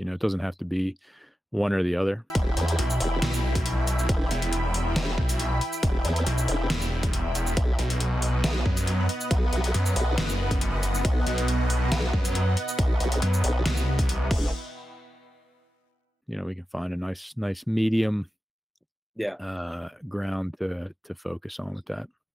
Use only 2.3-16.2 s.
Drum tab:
CC |----------------|----------------|----------------|----------------|
HH |x-xxx-o-x--xx-x-|x-xxx-o-x--xx-x-|x-xxx-o-x--xx-x-|x-xxx-o-x--xx-x-|
SH |-----x---x----xx|-----------x---x|-----x---x----xx|-----------x---x|
SD |--------o-------|--------o-------|--------o-------|--------o-------|
BD |o----------o----|o---------o-----|o----------o----|o---------o-----|

CC |----------------|----------------|--------------x-|----------------|
HH |x-xxx-o-x--xx-x-|x-xxx-o-x--xx-x-|x-xxx-o-x--xx---|----------------|
SH |-----x---x----xx|-----------x---x|-----x---x------|----------------|
SD |--------o-------|--------o-------|--------o-------|----------------|
BD |o----------o----|o---------o-----|o----------o--o-|----------------|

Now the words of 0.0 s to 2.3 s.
You know, it doesn't have to be one or the other.